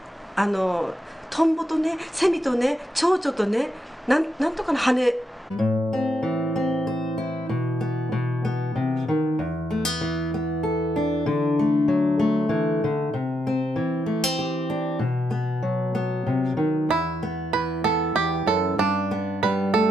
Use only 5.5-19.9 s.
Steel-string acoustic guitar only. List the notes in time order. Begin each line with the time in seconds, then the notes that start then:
5.59 A2
5.93 C4
6.23 E3
6.56 C4
6.87 C5
7.18 E4
7.49 B2
7.81 B3
8.12 B2
8.45 B3
8.75 C3
9.08 D#3
9.39 E2
9.71 A3
9.85 B3
10.01 E3
10.34 B3
10.63 A4
10.96 D4
11.26 D3
11.59 A3
11.88 F#3
12.19 A3
12.49 E3
12.84 D3
13.14 C3
13.47 C4
13.76 E3
14.06 A3
14.24 C4
14.39 G4
14.70 D4
14.99 B2
15.31 B3
15.62 F#3
15.95 B3
16.27 C3
16.57 D#3
16.89 E2
17.23 B3
17.53 E3
17.84 B3
18.15 E2
18.46 F#2
18.78 G2
19.11 B3
19.43 G3
19.74 A3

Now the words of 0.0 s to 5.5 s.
あのトンボとねセミとね蝶々とねなんなんとかの羽